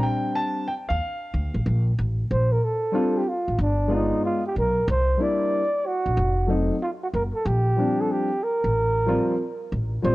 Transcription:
Already playing: grand piano G3 C4 D4
0.03 grand piano G5
0.36 grand piano A5
0.68 grand piano G5
0.89 upright bass D#2, grand piano F5
1.34 upright bass D2
1.54 upright bass A1
1.66 upright bass A#1
1.99 upright bass A1
2.31 upright bass A#1, flugelhorn C5
2.52 flugelhorn A#4
2.64 flugelhorn A4
2.92 grand piano G3 C4 D4 F4
3.18 flugelhorn G4
3.29 flugelhorn F4
3.48 upright bass A1
3.59 upright bass G1, flugelhorn D4
3.88 grand piano G#3 B3 F4 D5
3.93 flugelhorn D#4
4.25 flugelhorn F4
4.47 flugelhorn G4
4.56 upright bass B1, flugelhorn A#4
4.88 upright bass C2, flugelhorn C5
5.17 grand piano G3 A#3 D4 E4
5.22 flugelhorn D5
5.86 flugelhorn F#4
6.06 upright bass A#1
6.17 upright bass F1
6.47 grand piano F#3 A3 C4 D#4
6.82 flugelhorn F4
7.03 flugelhorn F#4
7.13 upright bass F#1, flugelhorn A#4
7.35 flugelhorn A4
7.46 upright bass A#1, flugelhorn G4
7.77 grand piano F3 G3 C4 D4
8.01 flugelhorn A4
8.12 flugelhorn G4
8.43 flugelhorn A#4
8.64 upright bass A1
9.06 grand piano F3 G3 C4 F4
9.72 upright bass A1
10.02 upright bass A#1, grand piano F3 G3 C4 F4, flugelhorn C5

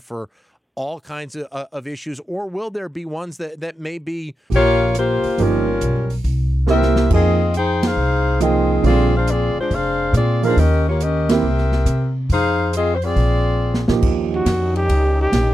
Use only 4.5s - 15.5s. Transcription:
Already playing: grand piano F3 A#3 D#4 G4
4.51 upright bass A#1, saxophone section A#3 F4 G4 C#5, kick, open hi-hat
4.95 saxophone section A#3 F4 G4 C5, cross-stick, closed hi-hat
5.23 muted upright bass stroke, open hi-hat
5.38 upright bass G1, grand piano F3 A#3 D#4 G4, saxophone section G3 C#4 F4 A#4, kick, open hi-hat
5.81 upright bass B1, closed hi-hat
6.10 open hi-hat
6.24 upright bass C2, kick, open hi-hat
6.66 grand piano A#3 C4 E4 G4, saxophone section C4 G4 A#4 E5, snare
6.82 snare
6.96 snare
7.10 upright bass F2, grand piano F3 A#3 D#4 G#4, saxophone section C4 F4 G#4 D#5, kick, crash
7.54 saxophone section D#4 G#4 C5 G5, closed hi-hat
7.83 saxophone section D#4 G#4 C5 F5, snare, ride
7.96 upright bass C2
8.40 grand piano F3 A#3 D#4 G5, saxophone section C4 F4 G#4 D#5, cross-stick, closed hi-hat
8.83 upright bass A#1, grand piano D3 G3 C4 F4, saxophone section C4 F4 G#4 D5, kick, open hi-hat
9.16 saxophone section D4 G#4 C5 F5
9.27 saxophone section C4 F4 G#4 D5, closed hi-hat
9.56 saxophone section G#3 D4 F4 C5, muted upright bass stroke
9.70 upright bass F1, saxophone section D4 G#4 C5 F5, kick, open hi-hat
10.13 upright bass A#2, saxophone section C4 F4 G#4 D5, cross-stick, closed hi-hat
10.42 grand piano F3 A#3 D#4 A#4, saxophone section D4 G#4 C5 F5, open hi-hat
10.57 upright bass D#2, saxophone section C#4 G4 A#4 D#5, kick, open hi-hat
10.88 saxophone section A#3 F4 G4 C#5
11.00 saxophone section C#4 G4 A#4 D#5, closed hi-hat
11.29 grand piano A#3 C4 E4 G4, saxophone section C4 G4 A#4 E5, snare, ride
11.43 upright bass C2
11.58 snare
11.72 snare
11.85 upright bass C3, cross-stick, closed hi-hat
12.29 upright bass F2, saxophone section D#4 G#4 C5 F5, kick, open hi-hat
12.73 saxophone section C4 F4 G#4 D#5, closed hi-hat
12.95 saxophone section C5
13.02 saxophone section C4 F4 G#4 D5, open hi-hat
13.16 upright bass A#1, kick, open hi-hat
13.74 snare
13.88 upright bass A#2, grand piano F3 A#3 D#4 G4, snare
14.01 upright bass D#2, trombone section D#3 G3 C#4 D#4, kick, crash
14.34 trumpet F#4
14.45 upright bass F2, kick, snare, hi-hat pedal, ride
14.76 trumpet G4, ride
14.89 upright bass C#2, kick, ride
15.22 trumpet G4
15.32 upright bass A#1, kick, snare, hi-hat pedal, ride

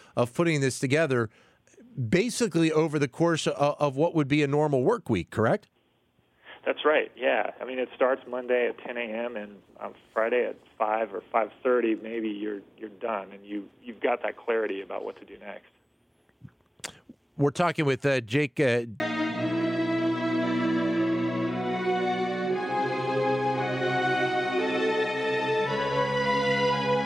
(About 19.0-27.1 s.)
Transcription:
Already playing: double bass section A#1, cello section A#2, viola section D#4, violin section D#5 F5
19.38 double bass section B1, cello section B2, viola section E4, violin section E5
20.43 violin section D5
20.96 violin section C#5
21.47 viola section F#4, violin section B4 F#5
21.98 violin section D5
22.51 double bass section C2, cello section C3, viola section G#4, violin section C5 G#5
23.57 viola section F#4, violin section D#5 F#5
24.09 violin section D#5
24.59 viola section A4, violin section A5
25.14 viola section A4, violin section A5
25.66 double bass section C#2, cello section C#3, viola section B4, violin section C#5 B5
26.20 violin section F5
26.72 violin section G#5

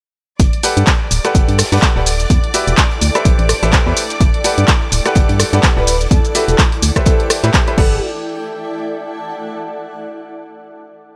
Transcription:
0.40 fm bass G1, ambient pad E4, violin section D5 D6, kick, closed hi-hat, shaker
0.53 closed hi-hat
0.59 upright piano G4 B4 D5 F#5, ambient pad A4 D5, open hi-hat
0.64 upright piano A4, closed hi-hat, shaker
0.77 fm bass G2, closed hi-hat, shaker
0.87 kick, snare, clap, closed hi-hat, shaker
1.11 fm bass D1, closed hi-hat, open hi-hat, shaker
1.25 upright piano G4 A4 B4 D5 F#5, cross-stick, closed hi-hat, shaker
1.35 fm bass G1, kick, closed hi-hat, shaker
1.48 fm bass G2, closed hi-hat
1.58 cross-stick, snare, closed hi-hat, open hi-hat, shaker
1.65 snare, closed hi-hat
1.72 fm bass G2, upright piano G4 A4 B4 D5 F#5, snare, closed hi-hat, shaker
1.77 snare, closed hi-hat
1.82 kick, snare, clap, closed hi-hat, shaker
1.96 fm bass D1, upright piano G4 A4 B4 D5 F#5, snare
2.06 open hi-hat, shaker
2.20 fm bass E1, closed hi-hat, shaker
2.30 fm bass E2, kick, closed hi-hat, shaker
2.44 closed hi-hat
2.54 upright piano F#4 G4 B4 D5 E5, closed hi-hat, open hi-hat, shaker
2.67 fm bass E1, closed hi-hat, shaker
2.77 kick, snare, clap, closed hi-hat, shaker
2.91 closed hi-hat
3.01 fm bass D2, closed hi-hat, open hi-hat, shaker
3.15 upright piano G4 A4 B4 C5 E5, cross-stick, closed hi-hat, shaker
3.25 fm bass A1, kick, closed hi-hat, shaker
3.39 fm bass A1, closed hi-hat
3.49 cross-stick, closed hi-hat, open hi-hat, shaker
3.63 fm bass A1, upright piano G4 A4 B4 C5 E5, snare, closed hi-hat, shaker
3.73 kick, snare, clap, closed hi-hat, shaker
3.87 fm bass E2, upright piano G4 A4 B4 C5 E5, snare
3.97 closed hi-hat, open hi-hat, shaker
4.10 snare, closed hi-hat, shaker
4.21 fm bass G1, kick, closed hi-hat, shaker
4.34 closed hi-hat
4.44 upright piano G4 A4 B4 D5 F#5, closed hi-hat, open hi-hat, shaker
4.58 fm bass G2, closed hi-hat, shaker
4.68 kick, snare, clap, closed hi-hat, shaker
4.92 fm bass D1, closed hi-hat, open hi-hat, shaker
5.06 upright piano G4 A4 B4 D5 F#5, cross-stick, closed hi-hat, shaker
5.15 fm bass G1, kick, closed hi-hat, shaker
5.29 fm bass G2, closed hi-hat
5.39 cross-stick, closed hi-hat, open hi-hat, shaker
5.53 fm bass G2, upright piano G4 A4 B4 D5 F#5, closed hi-hat, shaker
5.63 kick, snare, clap, closed hi-hat, shaker
5.77 fm bass D1, upright piano G4 A4 B4 D5 F#5, soft synth lead B4, snare
5.87 soft synth lead B4, open hi-hat, shaker
6.01 fm bass E1, closed hi-hat, shaker
6.11 fm bass E2, soft synth lead A4, kick, closed hi-hat, shaker
6.25 closed hi-hat, shaker
6.35 upright piano F#4 G4 B4 D5 E5, soft synth lead A4, closed hi-hat, open hi-hat, shaker
6.48 fm bass E1, soft synth lead A4, closed hi-hat, shaker
6.58 kick, snare, clap, closed hi-hat, shaker
6.72 closed hi-hat
6.82 fm bass D2, closed hi-hat, open hi-hat, shaker
6.96 upright piano G4 A4 B4 C5 E5, kick, cross-stick, closed hi-hat, shaker
7.06 soft synth lead A4, kick, closed hi-hat, shaker
7.20 closed hi-hat
7.30 cross-stick, closed hi-hat, open hi-hat, shaker
7.43 fm bass A2, upright piano G4 A4 B4 C5 E5, snare, clap, closed hi-hat, shaker
7.54 kick, snare, clap, closed hi-hat, shaker
7.67 upright piano G4 A4 B4 C5 E5, snare, closed hi-hat
7.78 fm bass G1, ambient pad E4, upright piano G4 A4 B4 D5 F#5, soft synth lead A4, kick, crash
7.86 ambient pad A4

